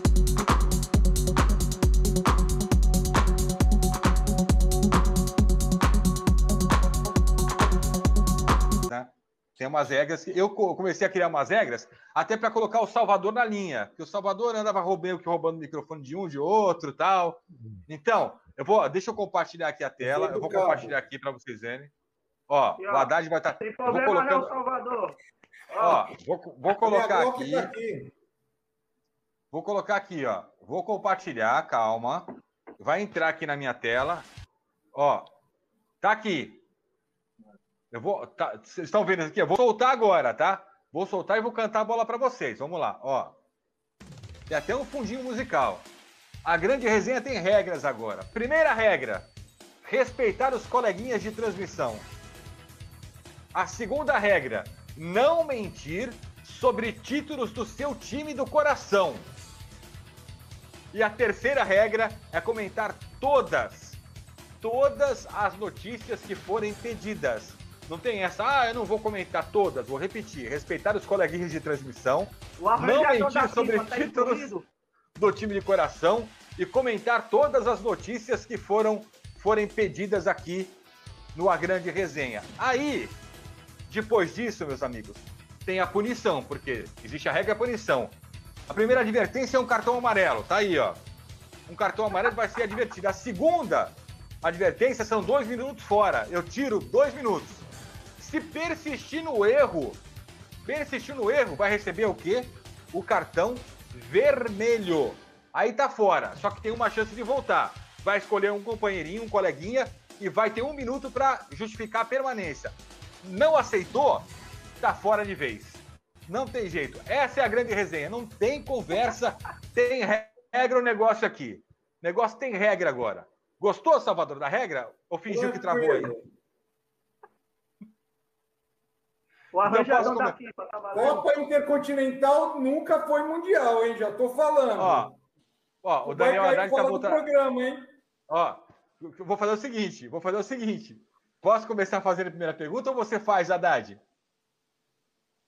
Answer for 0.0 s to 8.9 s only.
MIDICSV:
0, 0, Header, 1, 5, 480
1, 0, Start_track
1, 0, Tempo, 444444
1, 53, Time_signature, 4, 2, 24, 8
1, 9602, End_track
2, 0, Start_track
2, 0, Title_t, "Synth drone"
2, 0, Program_c, 0, 95
2, 0, Note_on_c, 0, 54, 82
2, 0, Note_on_c, 0, 66, 81
2, 9602, Note_off_c, 0, 54, 0
2, 9602, Note_off_c, 0, 66, 0
2, 9602, End_track
3, 0, Start_track
3, 0, Title_t, "Synth arpeggio sound"
3, 0, Program_c, 1, 84
3, 173, Note_on_c, 1, 54, 75
3, 223, Note_off_c, 1, 54, 0
3, 413, Note_on_c, 1, 56, 79
3, 463, Note_off_c, 1, 56, 0
3, 533, Note_on_c, 1, 54, 82
3, 583, Note_off_c, 1, 54, 0
3, 773, Note_on_c, 1, 54, 78
3, 823, Note_off_c, 1, 54, 0
3, 1012, Note_on_c, 1, 56, 83
3, 1063, Note_off_c, 1, 56, 0
3, 1133, Note_on_c, 1, 54, 76
3, 1183, Note_off_c, 1, 54, 0
3, 1373, Note_on_c, 1, 54, 77
3, 1423, Note_off_c, 1, 54, 0
3, 1613, Note_on_c, 1, 56, 76
3, 1663, Note_off_c, 1, 56, 0
3, 1732, Note_on_c, 1, 54, 74
3, 1783, Note_off_c, 1, 54, 0
3, 1971, Note_on_c, 1, 54, 86
3, 2022, Note_off_c, 1, 54, 0
3, 2212, Note_on_c, 1, 56, 78
3, 2262, Note_off_c, 1, 56, 0
3, 2333, Note_on_c, 1, 54, 80
3, 2383, Note_off_c, 1, 54, 0
3, 2573, Note_on_c, 1, 54, 81
3, 2623, Note_off_c, 1, 54, 0
3, 2813, Note_on_c, 1, 56, 75
3, 2863, Note_off_c, 1, 56, 0
3, 2932, Note_on_c, 1, 54, 81
3, 2983, Note_off_c, 1, 54, 0
3, 3172, Note_on_c, 1, 54, 77
3, 3223, Note_off_c, 1, 54, 0
3, 3412, Note_on_c, 1, 56, 84
3, 3463, Note_off_c, 1, 56, 0
3, 3533, Note_on_c, 1, 54, 78
3, 3583, Note_off_c, 1, 54, 0
3, 3773, Note_on_c, 1, 54, 72
3, 3823, Note_off_c, 1, 54, 0
3, 4013, Note_on_c, 1, 56, 77
3, 4063, Note_off_c, 1, 56, 0
3, 4133, Note_on_c, 1, 54, 77
3, 4183, Note_off_c, 1, 54, 0
3, 4372, Note_on_c, 1, 54, 82
3, 4423, Note_off_c, 1, 54, 0
3, 4612, Note_on_c, 1, 56, 75
3, 4663, Note_off_c, 1, 56, 0
3, 4734, Note_on_c, 1, 54, 79
3, 4783, Note_off_c, 1, 54, 0
3, 4974, Note_on_c, 1, 54, 73
3, 5023, Note_off_c, 1, 54, 0
3, 5214, Note_on_c, 1, 56, 76
3, 5263, Note_off_c, 1, 56, 0
3, 5333, Note_on_c, 1, 54, 80
3, 5383, Note_off_c, 1, 54, 0
3, 5574, Note_on_c, 1, 54, 74
3, 5623, Note_off_c, 1, 54, 0
3, 5813, Note_on_c, 1, 56, 84
3, 5863, Note_off_c, 1, 56, 0
3, 5934, Note_on_c, 1, 54, 76
3, 5983, Note_off_c, 1, 54, 0
3, 6174, Note_on_c, 1, 54, 79
3, 6223, Note_off_c, 1, 54, 0
3, 6414, Note_on_c, 1, 56, 77
3, 6463, Note_off_c, 1, 56, 0
3, 6533, Note_on_c, 1, 54, 75
3, 6583, Note_off_c, 1, 54, 0
3, 6773, Note_on_c, 1, 54, 80
3, 6823, Note_off_c, 1, 54, 0
3, 7013, Note_on_c, 1, 56, 77
3, 7063, Note_off_c, 1, 56, 0
3, 7134, Note_on_c, 1, 54, 77
3, 7183, Note_off_c, 1, 54, 0
3, 7374, Note_on_c, 1, 54, 77
3, 7423, Note_off_c, 1, 54, 0
3, 7615, Note_on_c, 1, 56, 76
3, 7664, Note_off_c, 1, 56, 0
3, 7733, Note_on_c, 1, 54, 87
3, 7783, Note_off_c, 1, 54, 0
3, 7974, Note_on_c, 1, 54, 81
3, 8023, Note_off_c, 1, 54, 0
3, 8213, Note_on_c, 1, 56, 82
3, 8263, Note_off_c, 1, 56, 0
3, 8335, Note_on_c, 1, 54, 79
3, 8384, Note_off_c, 1, 54, 0
3, 8574, Note_on_c, 1, 54, 76
3, 8623, Note_off_c, 1, 54, 0
3, 8814, Note_on_c, 1, 56, 76
3, 8863, Note_off_c, 1, 56, 0
3, 8933, Note_on_c, 1, 54, 77
3, 8983, Note_off_c, 1, 54, 0
3, 9173, Note_on_c, 1, 54, 83
3, 9223, Note_off_c, 1, 54, 0
3, 9413, Note_on_c, 1, 56, 75
3, 9463, Note_off_c, 1, 56, 0
3, 9534, Note_on_c, 1, 54, 75
3, 9583, Note_off_c, 1, 54, 0
3, 9602, End_track
4, 0, Start_track
4, 0, Title_t, "808-style bass"
4, 0, Program_c, 2, 38
4, 175, Note_on_c, 2, 30, 78
4, 287, Note_off_c, 2, 30, 0
4, 293, Note_on_c, 2, 30, 96
4, 412, Note_off_c, 2, 30, 0
4, 654, Note_on_c, 2, 30, 78
4, 766, Note_off_c, 2, 30, 0
4, 773, Note_on_c, 2, 30, 102
4, 891, Note_off_c, 2, 30, 0
4, 1133, Note_on_c, 2, 30, 74
4, 1246, Note_off_c, 2, 30, 0
4, 1252, Note_on_c, 2, 30, 102
4, 1367, Note_off_c, 2, 30, 0
4, 1373, Note_on_c, 2, 30, 85
4, 1490, Note_off_c, 2, 30, 0
4, 1613, Note_on_c, 2, 30, 74
4, 1726, Note_off_c, 2, 30, 0
4, 1733, Note_on_c, 2, 30, 99
4, 1851, Note_off_c, 2, 30, 0
4, 2094, Note_on_c, 2, 30, 76
4, 2206, Note_off_c, 2, 30, 0
4, 2213, Note_on_c, 2, 30, 97
4, 2331, Note_off_c, 2, 30, 0
4, 2574, Note_on_c, 2, 30, 77
4, 2687, Note_off_c, 2, 30, 0
4, 2693, Note_on_c, 2, 30, 97
4, 2812, Note_off_c, 2, 30, 0
4, 3054, Note_on_c, 2, 30, 74
4, 3167, Note_off_c, 2, 30, 0
4, 3173, Note_on_c, 2, 30, 100
4, 3287, Note_off_c, 2, 30, 0
4, 3294, Note_on_c, 2, 30, 82
4, 3411, Note_off_c, 2, 30, 0
4, 3534, Note_on_c, 2, 30, 76
4, 3646, Note_off_c, 2, 30, 0
4, 3653, Note_on_c, 2, 30, 101
4, 3771, Note_off_c, 2, 30, 0
4, 4014, Note_on_c, 2, 30, 78
4, 4126, Note_off_c, 2, 30, 0
4, 4133, Note_on_c, 2, 30, 99
4, 4251, Note_off_c, 2, 30, 0
4, 4494, Note_on_c, 2, 30, 77
4, 4606, Note_off_c, 2, 30, 0
4, 4613, Note_on_c, 2, 30, 99
4, 4731, Note_off_c, 2, 30, 0
4, 4973, Note_on_c, 2, 30, 75
4, 5086, Note_off_c, 2, 30, 0
4, 5092, Note_on_c, 2, 30, 99
4, 5207, Note_off_c, 2, 30, 0
4, 5214, Note_on_c, 2, 30, 82
4, 5330, Note_off_c, 2, 30, 0
4, 5454, Note_on_c, 2, 30, 78
4, 5567, Note_off_c, 2, 30, 0
4, 5573, Note_on_c, 2, 30, 102
4, 5691, Note_off_c, 2, 30, 0
4, 5934, Note_on_c, 2, 30, 78
4, 6047, Note_off_c, 2, 30, 0
4, 6054, Note_on_c, 2, 30, 101
4, 6172, Note_off_c, 2, 30, 0
4, 6414, Note_on_c, 2, 30, 77
4, 6526, Note_off_c, 2, 30, 0
4, 6533, Note_on_c, 2, 30, 99
4, 6651, Note_off_c, 2, 30, 0
4, 6894, Note_on_c, 2, 30, 76
4, 7006, Note_off_c, 2, 30, 0
4, 7013, Note_on_c, 2, 30, 103
4, 7127, Note_off_c, 2, 30, 0
4, 7134, Note_on_c, 2, 30, 84
4, 7251, Note_off_c, 2, 30, 0
4, 7374, Note_on_c, 2, 30, 78
4, 7486, Note_off_c, 2, 30, 0
4, 7493, Note_on_c, 2, 30, 102
4, 7611, Note_off_c, 2, 30, 0
4, 7854, Note_on_c, 2, 30, 77
4, 7967, Note_off_c, 2, 30, 0
4, 7973, Note_on_c, 2, 30, 96
4, 8092, Note_off_c, 2, 30, 0
4, 8334, Note_on_c, 2, 30, 75
4, 8447, Note_off_c, 2, 30, 0
4, 8453, Note_on_c, 2, 30, 102
4, 8571, Note_off_c, 2, 30, 0
4, 8814, Note_on_c, 2, 30, 74
4, 8927, Note_off_c, 2, 30, 0
4, 8933, Note_on_c, 2, 30, 99
4, 9047, Note_off_c, 2, 30, 0
4, 9054, Note_on_c, 2, 30, 84
4, 9171, Note_off_c, 2, 30, 0
4, 9294, Note_on_c, 2, 30, 77
4, 9406, Note_off_c, 2, 30, 0
4, 9413, Note_on_c, 2, 30, 104
4, 9531, Note_off_c, 2, 30, 0
4, 9602, End_track
5, 0, Start_track
5, 0, Title_t, "Drums"
5, 52, Note_on_c, 9, 42, 85
5, 53, Note_on_c, 9, 36, 119
5, 160, Note_off_c, 9, 42, 0
5, 161, Note_off_c, 9, 36, 0
5, 173, Note_on_c, 9, 42, 56
5, 281, Note_off_c, 9, 42, 0
5, 292, Note_on_c, 9, 46, 111
5, 400, Note_off_c, 9, 46, 0
5, 413, Note_on_c, 9, 39, 38
5, 413, Note_on_c, 9, 42, 55
5, 521, Note_off_c, 9, 39, 0
5, 521, Note_off_c, 9, 42, 0
5, 533, Note_on_c, 9, 36, 117
5, 533, Note_on_c, 9, 39, 123
5, 533, Note_on_c, 9, 42, 82
5, 641, Note_off_c, 9, 36, 0
5, 641, Note_off_c, 9, 39, 0
5, 641, Note_off_c, 9, 42, 0
5, 653, Note_on_c, 9, 42, 54
5, 761, Note_off_c, 9, 42, 0
5, 772, Note_on_c, 9, 46, 99
5, 880, Note_off_c, 9, 46, 0
5, 893, Note_on_c, 9, 42, 55
5, 1001, Note_off_c, 9, 42, 0
5, 1012, Note_on_c, 9, 42, 80
5, 1013, Note_on_c, 9, 36, 118
5, 1120, Note_off_c, 9, 42, 0
5, 1121, Note_off_c, 9, 36, 0
5, 1133, Note_on_c, 9, 42, 55
5, 1241, Note_off_c, 9, 42, 0
5, 1252, Note_on_c, 9, 46, 111
5, 1360, Note_off_c, 9, 46, 0
5, 1373, Note_on_c, 9, 42, 56
5, 1481, Note_off_c, 9, 42, 0
5, 1493, Note_on_c, 9, 36, 127
5, 1493, Note_on_c, 9, 39, 123
5, 1493, Note_on_c, 9, 42, 87
5, 1601, Note_off_c, 9, 36, 0
5, 1601, Note_off_c, 9, 39, 0
5, 1601, Note_off_c, 9, 42, 0
5, 1613, Note_on_c, 9, 42, 56
5, 1721, Note_off_c, 9, 42, 0
5, 1732, Note_on_c, 9, 46, 94
5, 1840, Note_off_c, 9, 46, 0
5, 1853, Note_on_c, 9, 42, 55
5, 1961, Note_off_c, 9, 42, 0
5, 1972, Note_on_c, 9, 42, 81
5, 1973, Note_on_c, 9, 36, 124
5, 2080, Note_off_c, 9, 42, 0
5, 2081, Note_off_c, 9, 36, 0
5, 2093, Note_on_c, 9, 42, 54
5, 2201, Note_off_c, 9, 42, 0
5, 2212, Note_on_c, 9, 46, 112
5, 2320, Note_off_c, 9, 46, 0
5, 2334, Note_on_c, 9, 42, 54
5, 2442, Note_off_c, 9, 42, 0
5, 2453, Note_on_c, 9, 36, 124
5, 2453, Note_on_c, 9, 39, 118
5, 2453, Note_on_c, 9, 42, 82
5, 2561, Note_off_c, 9, 36, 0
5, 2561, Note_off_c, 9, 39, 0
5, 2561, Note_off_c, 9, 42, 0
5, 2574, Note_on_c, 9, 42, 54
5, 2682, Note_off_c, 9, 42, 0
5, 2693, Note_on_c, 9, 46, 96
5, 2801, Note_off_c, 9, 46, 0
5, 2814, Note_on_c, 9, 42, 52
5, 2922, Note_off_c, 9, 42, 0
5, 2933, Note_on_c, 9, 36, 125
5, 2933, Note_on_c, 9, 42, 78
5, 3041, Note_off_c, 9, 36, 0
5, 3041, Note_off_c, 9, 42, 0
5, 3054, Note_on_c, 9, 42, 54
5, 3162, Note_off_c, 9, 42, 0
5, 3173, Note_on_c, 9, 46, 110
5, 3281, Note_off_c, 9, 46, 0
5, 3294, Note_on_c, 9, 42, 54
5, 3402, Note_off_c, 9, 42, 0
5, 3413, Note_on_c, 9, 36, 123
5, 3413, Note_on_c, 9, 39, 118
5, 3413, Note_on_c, 9, 42, 82
5, 3521, Note_off_c, 9, 36, 0
5, 3521, Note_off_c, 9, 39, 0
5, 3521, Note_off_c, 9, 42, 0
5, 3533, Note_on_c, 9, 42, 55
5, 3641, Note_off_c, 9, 42, 0
5, 3653, Note_on_c, 9, 46, 97
5, 3761, Note_off_c, 9, 46, 0
5, 3774, Note_on_c, 9, 42, 54
5, 3882, Note_off_c, 9, 42, 0
5, 3892, Note_on_c, 9, 42, 80
5, 3893, Note_on_c, 9, 36, 124
5, 4000, Note_off_c, 9, 42, 0
5, 4001, Note_off_c, 9, 36, 0
5, 4013, Note_on_c, 9, 42, 51
5, 4121, Note_off_c, 9, 42, 0
5, 4132, Note_on_c, 9, 46, 110
5, 4240, Note_off_c, 9, 46, 0
5, 4253, Note_on_c, 9, 39, 35
5, 4253, Note_on_c, 9, 42, 50
5, 4361, Note_off_c, 9, 39, 0
5, 4361, Note_off_c, 9, 42, 0
5, 4373, Note_on_c, 9, 36, 120
5, 4373, Note_on_c, 9, 39, 109
5, 4373, Note_on_c, 9, 42, 79
5, 4481, Note_off_c, 9, 36, 0
5, 4481, Note_off_c, 9, 39, 0
5, 4481, Note_off_c, 9, 42, 0
5, 4494, Note_on_c, 9, 42, 51
5, 4602, Note_off_c, 9, 42, 0
5, 4613, Note_on_c, 9, 46, 97
5, 4721, Note_off_c, 9, 46, 0
5, 4733, Note_on_c, 9, 42, 51
5, 4841, Note_off_c, 9, 42, 0
5, 4853, Note_on_c, 9, 36, 122
5, 4853, Note_on_c, 9, 42, 77
5, 4961, Note_off_c, 9, 36, 0
5, 4961, Note_off_c, 9, 42, 0
5, 4973, Note_on_c, 9, 42, 53
5, 5081, Note_off_c, 9, 42, 0
5, 5092, Note_on_c, 9, 46, 113
5, 5200, Note_off_c, 9, 46, 0
5, 5214, Note_on_c, 9, 42, 51
5, 5322, Note_off_c, 9, 42, 0
5, 5333, Note_on_c, 9, 36, 121
5, 5333, Note_on_c, 9, 39, 116
5, 5333, Note_on_c, 9, 42, 77
5, 5441, Note_off_c, 9, 36, 0
5, 5441, Note_off_c, 9, 39, 0
5, 5441, Note_off_c, 9, 42, 0
5, 5454, Note_on_c, 9, 42, 53
5, 5562, Note_off_c, 9, 42, 0
5, 5573, Note_on_c, 9, 46, 91
5, 5681, Note_off_c, 9, 46, 0
5, 5694, Note_on_c, 9, 42, 51
5, 5802, Note_off_c, 9, 42, 0
5, 5813, Note_on_c, 9, 36, 117
5, 5813, Note_on_c, 9, 42, 75
5, 5921, Note_off_c, 9, 36, 0
5, 5921, Note_off_c, 9, 42, 0
5, 5934, Note_on_c, 9, 42, 53
5, 6042, Note_off_c, 9, 42, 0
5, 6053, Note_on_c, 9, 46, 106
5, 6161, Note_off_c, 9, 46, 0
5, 6174, Note_on_c, 9, 42, 49
5, 6282, Note_off_c, 9, 42, 0
5, 6293, Note_on_c, 9, 36, 118
5, 6293, Note_on_c, 9, 39, 116
5, 6293, Note_on_c, 9, 42, 78
5, 6401, Note_off_c, 9, 36, 0
5, 6401, Note_off_c, 9, 39, 0
5, 6401, Note_off_c, 9, 42, 0
5, 6414, Note_on_c, 9, 42, 49
5, 6522, Note_off_c, 9, 42, 0
5, 6533, Note_on_c, 9, 46, 92
5, 6641, Note_off_c, 9, 46, 0
5, 6654, Note_on_c, 9, 42, 49
5, 6762, Note_off_c, 9, 42, 0
5, 6773, Note_on_c, 9, 36, 115
5, 6773, Note_on_c, 9, 42, 75
5, 6881, Note_off_c, 9, 36, 0
5, 6881, Note_off_c, 9, 42, 0
5, 6894, Note_on_c, 9, 42, 51
5, 7002, Note_off_c, 9, 42, 0
5, 7013, Note_on_c, 9, 46, 106
5, 7121, Note_off_c, 9, 46, 0
5, 7134, Note_on_c, 9, 42, 53
5, 7242, Note_off_c, 9, 42, 0
5, 7253, Note_on_c, 9, 36, 118
5, 7253, Note_on_c, 9, 39, 113
5, 7253, Note_on_c, 9, 42, 80
5, 7361, Note_off_c, 9, 36, 0
5, 7361, Note_off_c, 9, 39, 0
5, 7361, Note_off_c, 9, 42, 0
5, 7374, Note_on_c, 9, 42, 51
5, 7482, Note_off_c, 9, 42, 0
5, 7493, Note_on_c, 9, 46, 90
5, 7601, Note_off_c, 9, 46, 0
5, 7614, Note_on_c, 9, 42, 51
5, 7722, Note_off_c, 9, 42, 0
5, 7733, Note_on_c, 9, 36, 111
5, 7733, Note_on_c, 9, 42, 78
5, 7841, Note_off_c, 9, 36, 0
5, 7841, Note_off_c, 9, 42, 0
5, 7854, Note_on_c, 9, 42, 52
5, 7962, Note_off_c, 9, 42, 0
5, 7973, Note_on_c, 9, 46, 106
5, 8081, Note_off_c, 9, 46, 0
5, 8094, Note_on_c, 9, 39, 35
5, 8094, Note_on_c, 9, 42, 50
5, 8202, Note_off_c, 9, 39, 0
5, 8202, Note_off_c, 9, 42, 0
5, 8213, Note_on_c, 9, 36, 109
5, 8214, Note_on_c, 9, 39, 120
5, 8214, Note_on_c, 9, 42, 75
5, 8321, Note_off_c, 9, 36, 0
5, 8322, Note_off_c, 9, 39, 0
5, 8322, Note_off_c, 9, 42, 0
5, 8334, Note_on_c, 9, 42, 49
5, 8442, Note_off_c, 9, 42, 0
5, 8453, Note_on_c, 9, 46, 87
5, 8561, Note_off_c, 9, 46, 0
5, 8574, Note_on_c, 9, 42, 51
5, 8682, Note_off_c, 9, 42, 0
5, 8693, Note_on_c, 9, 36, 113
5, 8693, Note_on_c, 9, 42, 74
5, 8801, Note_off_c, 9, 36, 0
5, 8801, Note_off_c, 9, 42, 0
5, 8814, Note_on_c, 9, 42, 49
5, 8922, Note_off_c, 9, 42, 0
5, 8933, Note_on_c, 9, 46, 102
5, 9041, Note_off_c, 9, 46, 0
5, 9054, Note_on_c, 9, 42, 50
5, 9162, Note_off_c, 9, 42, 0
5, 9173, Note_on_c, 9, 36, 117
5, 9173, Note_on_c, 9, 39, 121
5, 9173, Note_on_c, 9, 42, 75
5, 9281, Note_off_c, 9, 36, 0
5, 9281, Note_off_c, 9, 39, 0
5, 9281, Note_off_c, 9, 42, 0
5, 9294, Note_on_c, 9, 42, 52
5, 9402, Note_off_c, 9, 42, 0
5, 9414, Note_on_c, 9, 46, 89
5, 9522, Note_off_c, 9, 46, 0
5, 9534, Note_on_c, 9, 42, 50
5, 9602, Note_off_c, 9, 42, 0
5, 9602, End_track
0, 0, End_of_file